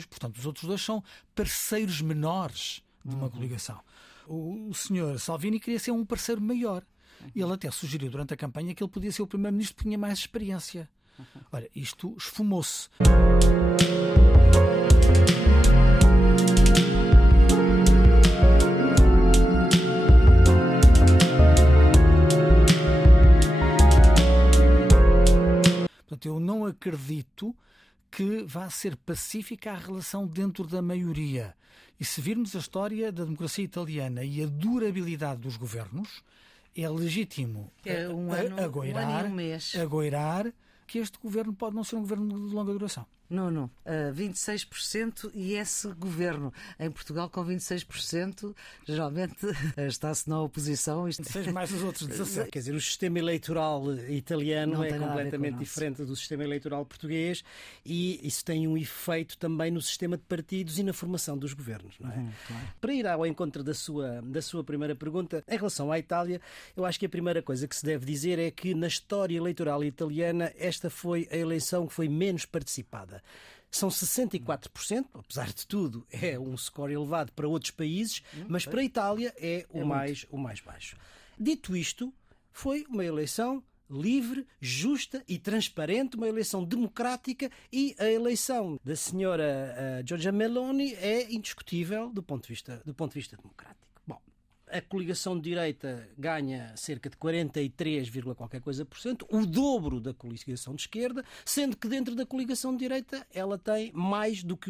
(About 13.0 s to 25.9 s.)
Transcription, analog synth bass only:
13.05 13.50 F1 loud
13.61 13.68 C2 soft
14.16 14.31 C2 medium
14.35 14.65 F2 loud
14.90 15.05 D#2 medium
15.09 15.24 F2 loud
15.46 15.61 C#2 medium
15.64 15.94 F1 loud
16.01 16.31 F#1 loud
16.57 16.72 F1 medium
16.94 17.01 F#1 medium
17.12 17.42 F#1 medium
17.68 17.76 G#1 soft
17.87 18.32 G#1 medium
18.98 19.42 F1 loud
19.53 19.61 C2 soft
20.09 20.24 C2 loud
20.27 20.57 F2 loud
20.83 20.98 D#2 medium
21.01 21.16 F2 loud
21.39 21.53 D#2 loud
21.57 21.87 D2 loud
21.94 22.24 D#2 loud
22.49 22.64 A#1 medium
22.87 22.94 C2 medium
23.05 23.35 C2 medium
23.61 23.68 C#2 soft
23.79 24.09 C#2 medium
24.16 24.76 B1 loud
24.90 25.35 F1 loud
25.46 25.53 C2 soft

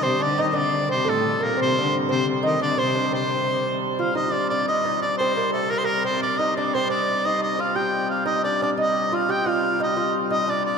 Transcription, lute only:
0.03 0.21 C4 medium
0.20 0.38 D4 medium
0.38 0.53 D#4 medium
0.53 0.90 D4 medium
0.89 1.04 C4 medium
1.05 1.40 A3 medium
1.40 1.57 A#3 medium
1.57 1.80 C4 medium
1.78 1.95 D4 medium
2.09 2.25 C4 medium
2.43 2.61 D#4 medium
2.61 2.79 D4 medium
2.78 2.96 C4 medium
2.95 3.13 D4 medium
3.12 3.77 C4 medium
3.99 4.15 F4 medium
4.15 4.31 D#4 medium
4.33 4.49 D4 medium
4.51 4.68 D4 medium
4.68 4.84 D#4 medium
4.85 5.02 D#4 medium
5.02 5.20 D4 medium
5.20 5.36 C4 medium
5.37 5.53 A#3 medium
5.54 5.70 A3 medium
5.70 5.83 A#3 medium
5.84 6.04 A#3 medium
6.04 6.22 C4 medium
6.23 6.39 D4 medium
6.39 6.56 D#4 medium
6.57 6.73 D4 medium
6.75 6.91 C4 medium
6.90 7.25 D4 medium
7.25 7.58 D#4 medium
7.59 7.76 F4 medium
7.76 8.28 G4 medium
8.26 8.44 D#4 medium
8.44 8.60 D4 medium
8.62 8.77 D4 medium
8.77 9.09 D#4 medium
9.12 9.30 F4 medium
9.29 9.47 G4 medium
9.46 9.79 F4 medium
9.80 9.96 D#4 medium
9.96 10.13 F4 medium
10.30 10.47 D#4 medium
10.48 10.78 D4 medium

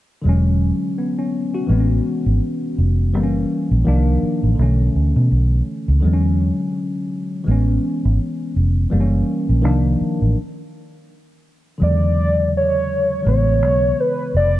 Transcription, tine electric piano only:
0.22 1.64 D3 soft
0.22 1.66 F#3 medium
0.27 1.67 G#3 medium
0.27 0.97 C#4 medium
0.98 1.17 B3 medium
1.19 1.52 C#4 medium
1.54 1.88 F#4 medium
1.67 3.09 E3 medium
1.67 3.11 G#3 soft
1.72 3.12 B3 medium
1.72 1.78 C4 medium
1.80 3.16 C#4 medium
3.13 3.86 E3 medium
3.13 3.86 G3 medium
3.13 3.85 A#3 medium
3.13 3.22 C4 medium
3.23 3.91 C#4 medium
3.84 4.57 D#3 medium
3.84 4.58 F3 medium
3.84 4.58 A#3 medium
3.84 4.59 D4 medium
4.55 5.98 D3 medium
4.55 5.99 E3 soft
4.60 6.01 A3 medium
4.60 6.02 C#4 medium
6.00 7.43 D3 medium
6.00 7.44 F#3 medium
6.05 7.45 G#3 soft
6.05 6.12 C4 soft
6.13 7.50 C#4 medium
7.44 8.87 E3 medium
7.44 8.88 G#3 soft
7.48 8.89 B3 soft
7.48 8.91 C#4 medium
8.90 9.63 E3 medium
8.90 9.64 G3 medium
8.90 9.63 A#3 medium
8.90 9.00 C4 medium
9.00 9.68 C#4 medium
9.62 10.35 D#3 medium
9.62 10.36 F3 medium
9.62 10.36 A#3 medium
9.62 10.37 D4 medium
11.78 13.21 D3 medium
11.78 13.22 F#3 soft
11.83 13.24 C#3 medium
11.83 13.23 G#3 soft
13.22 14.59 E3 soft
13.22 14.59 G#3 soft
13.27 14.59 C#3 medium
13.27 14.59 B3 soft

